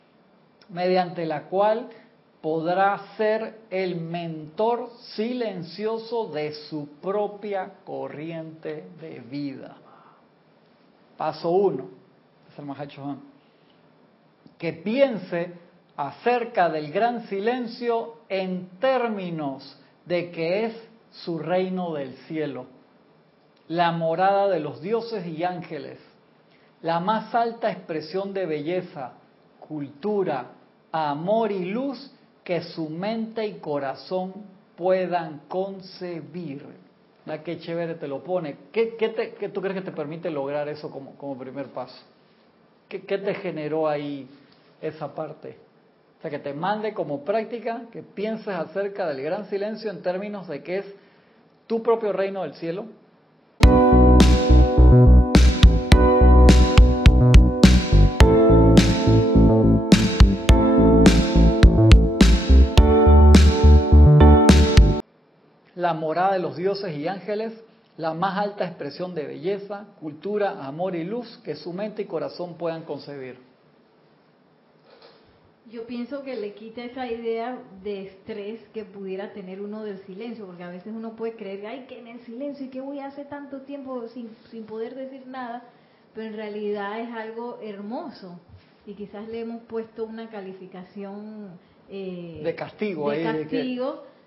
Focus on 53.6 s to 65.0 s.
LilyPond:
<<
  \new Staff \with { instrumentName = "Synth keys" } { \time 4/4 \key a \dorian \tempo 4 = 105 <b d' fis' b'>1 | <b d' fis' b'>1 | <a c' e' a'>1 | <a c' e' a'>1 |
<a d' fis' a'>2~ <a d' fis' a'>8 <a d' fis' a'>4. | }
  \new Staff \with { instrumentName = "Analog synth bass" } { \clef bass \time 4/4 \key a \dorian b,,16 r16 b,,16 b,,16 b,,16 r16 b,,16 r16 b,,16 b,16 b,,16 r16 b,,16 r16 a,,16 r16 | b,,16 r16 b,,16 b,,16 b,,16 r16 b,,16 r16 b,,16 b,16 b,,16 r16 b,,16 r16 g,,16 r16 | a,,16 r16 a,,16 a,,16 a,,16 r16 a,,16 r16 a,,16 a,16 a,,16 r16 a,,16 r16 g,,16 r16 | a,,16 r16 a,,16 a,,16 a,,16 r16 a,,16 r16 a,,16 a,16 a,,16 r16 a,,16 r16 c,16 r16 |
d,16 r16 d,16 d,16 d,16 r16 d,16 r16 d,16 d16 d,16 r16 d,16 r16 g,,16 r16 | }
  \new DrumStaff \with { instrumentName = "Drums" } \drummode { \time 4/4 bd4 sn4 r4 sn8 bd8 | bd4 sn8 bd8 bd8 bd8 sn4 | bd4 sn4 r4 sn8 bd8 | bd4 sn4 bd8 bd8 sn4 |
bd4 sn4 r4 sn8 bd8 | }
>>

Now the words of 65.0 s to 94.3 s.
la morada de los dioses y ángeles, la más alta expresión de belleza, cultura, amor y luz que su mente y corazón puedan concebir. Yo pienso que le quita esa idea de estrés que pudiera tener uno del silencio, porque a veces uno puede creer, ay, que en el silencio y que voy a hacer tanto tiempo sin, sin poder decir nada, pero en realidad es algo hermoso y quizás le hemos puesto una calificación eh, de castigo, de castigo